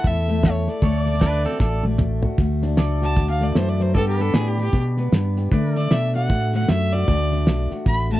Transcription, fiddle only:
0, 0, Header, 1, 2, 480
1, 0, Start_track
1, 0, Key_signature, 2, "major"
1, 0, Tempo, 391389
1, 1009, Time_signature, 4, 2, 24, 8
1, 10047, End_track
2, 0, Start_track
2, 0, Title_t, "Fiddle"
2, 0, Program_c, 0, 110
2, 83, Note_on_c, 0, 76, 89
2, 558, Note_on_c, 0, 73, 81
2, 576, Note_off_c, 0, 76, 0
2, 723, Note_off_c, 0, 73, 0
2, 723, Note_on_c, 0, 73, 58
2, 837, Note_on_c, 0, 74, 85
2, 855, Note_off_c, 0, 73, 0
2, 2456, Note_off_c, 0, 74, 0
2, 3716, Note_on_c, 0, 81, 90
2, 4033, Note_off_c, 0, 81, 0
2, 4042, Note_on_c, 0, 77, 89
2, 4212, Note_on_c, 0, 74, 77
2, 4230, Note_off_c, 0, 77, 0
2, 4373, Note_on_c, 0, 72, 82
2, 4392, Note_off_c, 0, 74, 0
2, 4528, Note_on_c, 0, 74, 81
2, 4546, Note_off_c, 0, 72, 0
2, 4683, Note_on_c, 0, 72, 91
2, 4702, Note_off_c, 0, 74, 0
2, 4837, Note_off_c, 0, 72, 0
2, 4844, Note_on_c, 0, 69, 93
2, 4995, Note_off_c, 0, 69, 0
2, 5002, Note_on_c, 0, 67, 87
2, 5167, Note_on_c, 0, 69, 94
2, 5185, Note_off_c, 0, 67, 0
2, 5325, Note_on_c, 0, 68, 85
2, 5344, Note_off_c, 0, 69, 0
2, 5492, Note_on_c, 0, 67, 80
2, 5510, Note_off_c, 0, 68, 0
2, 5645, Note_off_c, 0, 67, 0
2, 5655, Note_on_c, 0, 67, 88
2, 5902, Note_off_c, 0, 67, 0
2, 7068, Note_on_c, 0, 74, 96
2, 7258, Note_on_c, 0, 76, 98
2, 7277, Note_off_c, 0, 74, 0
2, 7537, Note_off_c, 0, 76, 0
2, 7544, Note_on_c, 0, 78, 95
2, 8008, Note_off_c, 0, 78, 0
2, 8029, Note_on_c, 0, 78, 83
2, 8203, Note_on_c, 0, 76, 92
2, 8222, Note_off_c, 0, 78, 0
2, 8493, Note_on_c, 0, 74, 110
2, 8512, Note_off_c, 0, 76, 0
2, 9428, Note_off_c, 0, 74, 0
2, 9647, Note_on_c, 0, 83, 105
2, 9953, Note_off_c, 0, 83, 0
2, 9960, Note_on_c, 0, 81, 92
2, 10047, Note_off_c, 0, 81, 0
2, 10047, End_track
0, 0, End_of_file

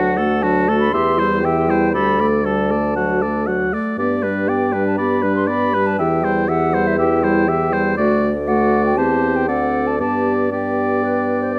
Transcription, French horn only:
0, 0, Header, 1, 2, 480
1, 0, Start_track
1, 0, Key_signature, 1, "major"
1, 0, Tempo, 506329
1, 1845, Time_signature, 4, 2, 24, 8
1, 4260, Tempo, 498753
1, 8580, Tempo, 513259
1, 11017, End_track
2, 0, Start_track
2, 0, Title_t, "French horn"
2, 0, Program_c, 0, 60
2, 0, Note_on_c, 0, 54, 45
2, 175, Note_on_c, 0, 57, 46
2, 189, Note_off_c, 0, 54, 0
2, 417, Note_on_c, 0, 54, 52
2, 431, Note_off_c, 0, 57, 0
2, 648, Note_on_c, 0, 57, 45
2, 662, Note_off_c, 0, 54, 0
2, 877, Note_off_c, 0, 57, 0
2, 883, Note_on_c, 0, 52, 43
2, 1120, Note_on_c, 0, 55, 37
2, 1134, Note_off_c, 0, 52, 0
2, 1362, Note_on_c, 0, 52, 42
2, 1377, Note_off_c, 0, 55, 0
2, 1601, Note_on_c, 0, 55, 37
2, 1616, Note_off_c, 0, 52, 0
2, 1834, Note_off_c, 0, 55, 0
2, 1840, Note_on_c, 0, 55, 46
2, 2080, Note_on_c, 0, 57, 38
2, 2094, Note_off_c, 0, 55, 0
2, 2323, Note_on_c, 0, 55, 41
2, 2337, Note_off_c, 0, 57, 0
2, 2573, Note_on_c, 0, 57, 35
2, 2587, Note_off_c, 0, 55, 0
2, 2811, Note_off_c, 0, 57, 0
2, 2817, Note_on_c, 0, 54, 35
2, 3063, Note_on_c, 0, 57, 31
2, 3077, Note_off_c, 0, 54, 0
2, 3306, Note_on_c, 0, 54, 29
2, 3320, Note_off_c, 0, 57, 0
2, 3545, Note_on_c, 0, 57, 32
2, 3559, Note_off_c, 0, 54, 0
2, 3779, Note_off_c, 0, 57, 0
2, 3785, Note_on_c, 0, 59, 40
2, 4024, Note_on_c, 0, 55, 34
2, 4038, Note_off_c, 0, 59, 0
2, 4257, Note_on_c, 0, 59, 38
2, 4271, Note_off_c, 0, 55, 0
2, 4495, Note_on_c, 0, 55, 34
2, 4509, Note_off_c, 0, 59, 0
2, 4732, Note_off_c, 0, 55, 0
2, 4737, Note_on_c, 0, 59, 38
2, 4976, Note_on_c, 0, 55, 33
2, 4990, Note_off_c, 0, 59, 0
2, 5215, Note_on_c, 0, 59, 37
2, 5229, Note_off_c, 0, 55, 0
2, 5462, Note_on_c, 0, 55, 35
2, 5477, Note_off_c, 0, 59, 0
2, 5694, Note_off_c, 0, 55, 0
2, 5700, Note_on_c, 0, 52, 46
2, 5938, Note_on_c, 0, 55, 41
2, 5952, Note_off_c, 0, 52, 0
2, 6179, Note_on_c, 0, 52, 44
2, 6193, Note_off_c, 0, 55, 0
2, 6426, Note_on_c, 0, 55, 40
2, 6440, Note_off_c, 0, 52, 0
2, 6658, Note_off_c, 0, 55, 0
2, 6664, Note_on_c, 0, 52, 45
2, 6904, Note_on_c, 0, 55, 45
2, 6918, Note_off_c, 0, 52, 0
2, 7139, Note_on_c, 0, 52, 42
2, 7154, Note_off_c, 0, 55, 0
2, 7378, Note_on_c, 0, 55, 44
2, 7393, Note_off_c, 0, 52, 0
2, 7611, Note_off_c, 0, 55, 0
2, 7616, Note_on_c, 0, 57, 53
2, 7966, Note_off_c, 0, 57, 0
2, 8100, Note_on_c, 0, 57, 59
2, 8567, Note_off_c, 0, 57, 0
2, 8573, Note_on_c, 0, 60, 51
2, 9043, Note_off_c, 0, 60, 0
2, 9052, Note_on_c, 0, 60, 40
2, 9523, Note_off_c, 0, 60, 0
2, 9535, Note_on_c, 0, 59, 41
2, 10008, Note_off_c, 0, 59, 0
2, 10017, Note_on_c, 0, 59, 42
2, 11017, Note_off_c, 0, 59, 0
2, 11017, End_track
0, 0, End_of_file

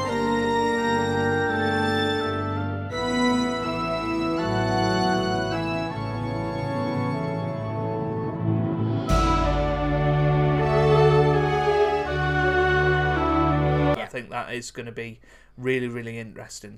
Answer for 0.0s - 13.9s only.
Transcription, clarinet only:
0, 0, Header, 1, 2, 480
1, 0, Start_track
1, 0, Tempo, 710900
1, 55, Time_signature, 4, 2, 24, 8
1, 1976, Tempo, 735294
1, 2936, Tempo, 760456
1, 3896, Tempo, 800000
1, 5336, Tempo, 762389
1, 6776, Tempo, 729040
1, 8975, End_track
2, 0, Start_track
2, 0, Title_t, "Clarinet"
2, 0, Program_c, 0, 71
2, 0, Note_on_c, 0, 72, 115
2, 61, Note_on_c, 0, 70, 90
2, 71, Note_off_c, 0, 72, 0
2, 1012, Note_on_c, 0, 69, 88
2, 1023, Note_off_c, 0, 70, 0
2, 1730, Note_off_c, 0, 69, 0
2, 1966, Note_on_c, 0, 71, 94
2, 2451, Note_on_c, 0, 64, 85
2, 2461, Note_off_c, 0, 71, 0
2, 2937, Note_on_c, 0, 66, 94
2, 2946, Note_off_c, 0, 64, 0
2, 3653, Note_on_c, 0, 64, 73
2, 3663, Note_off_c, 0, 66, 0
2, 3900, Note_on_c, 0, 61, 74
2, 3909, Note_off_c, 0, 64, 0
2, 5339, Note_off_c, 0, 61, 0
2, 5820, Note_on_c, 0, 74, 84
2, 7717, Note_off_c, 0, 74, 0
2, 7745, Note_on_c, 0, 74, 81
2, 8975, Note_off_c, 0, 74, 0
2, 8975, End_track
0, 0, End_of_file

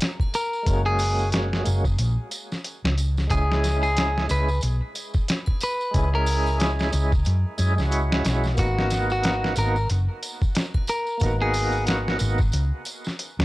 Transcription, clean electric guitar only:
0, 0, Header, 1, 2, 480
1, 0, Start_track
1, 0, Key_signature, 5, "minor"
1, 0, Tempo, 659341
1, 486, Time_signature, 4, 2, 24, 8
1, 9787, End_track
2, 0, Start_track
2, 0, Title_t, "Clean electric guitar"
2, 0, Program_c, 0, 27
2, 255, Note_on_c, 0, 70, 81
2, 588, Note_off_c, 0, 70, 0
2, 624, Note_on_c, 0, 68, 89
2, 935, Note_off_c, 0, 68, 0
2, 2409, Note_on_c, 0, 68, 98
2, 2745, Note_off_c, 0, 68, 0
2, 2787, Note_on_c, 0, 68, 85
2, 3096, Note_off_c, 0, 68, 0
2, 3137, Note_on_c, 0, 71, 83
2, 3351, Note_off_c, 0, 71, 0
2, 4102, Note_on_c, 0, 71, 80
2, 4432, Note_off_c, 0, 71, 0
2, 4477, Note_on_c, 0, 70, 84
2, 4781, Note_off_c, 0, 70, 0
2, 6254, Note_on_c, 0, 66, 92
2, 6587, Note_off_c, 0, 66, 0
2, 6637, Note_on_c, 0, 66, 80
2, 6942, Note_off_c, 0, 66, 0
2, 6978, Note_on_c, 0, 70, 82
2, 7192, Note_off_c, 0, 70, 0
2, 7931, Note_on_c, 0, 70, 89
2, 8266, Note_off_c, 0, 70, 0
2, 8311, Note_on_c, 0, 68, 84
2, 8618, Note_off_c, 0, 68, 0
2, 9787, End_track
0, 0, End_of_file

